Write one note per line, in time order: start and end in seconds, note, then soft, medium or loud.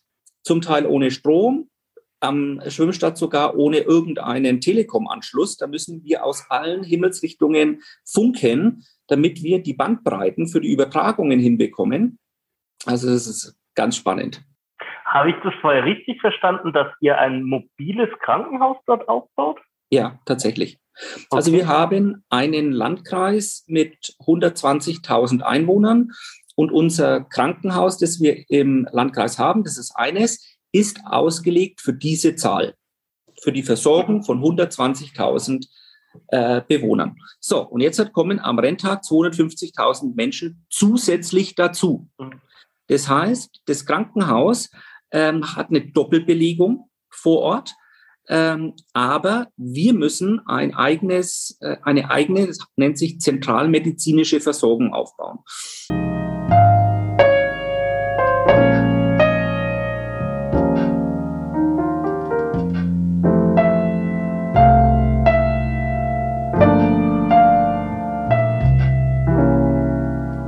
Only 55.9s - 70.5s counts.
55.90 56.44 C#2 medium
55.90 58.51 C3 soft
55.90 58.44 F3 soft
55.90 58.48 G#3 soft
55.90 58.52 D#4 soft
55.90 56.46 D#5 medium
56.48 58.47 G#1 medium
56.48 57.21 F5 medium
57.19 58.23 C#5 medium
58.18 58.48 C5 medium
58.46 60.50 F3 soft
58.46 60.52 G#3 soft
58.46 59.15 C#5 medium
58.50 60.16 A#1 medium
58.50 60.53 A#3 soft
58.57 60.53 C#4 medium
59.19 62.18 D#5 medium
60.20 60.50 C#2 soft
60.52 62.50 D#2 medium
60.52 62.54 F3 soft
60.52 62.54 G3 soft
60.52 62.54 A#3 soft
60.52 62.55 C#4 soft
61.54 62.02 D#4 soft
61.78 62.22 F4 soft
62.04 62.35 G4 soft
62.31 62.65 A#4 soft
62.54 64.52 F2 medium
63.23 66.58 E3 soft
63.23 64.53 G3 soft
63.23 64.57 A3 soft
63.23 66.59 C4 soft
63.57 64.60 E5 medium
64.54 66.53 C2 medium
64.54 66.58 G3 soft
64.54 66.56 A3 soft
64.54 65.27 F5 medium
65.26 66.55 E5 medium
66.53 67.88 G1 medium
66.53 68.58 F3 medium
66.53 68.60 A3 soft
66.61 68.62 A#3 soft
66.61 68.64 D4 medium
66.61 67.25 D5 medium
67.31 68.33 F5 medium
67.92 68.24 D2 soft
68.26 68.58 A#1 soft
68.31 70.29 E5 medium
68.60 70.48 C2 medium
69.27 70.48 E3 soft
69.27 70.48 G3 soft
69.34 70.48 A#3 soft
69.34 70.48 C#4 soft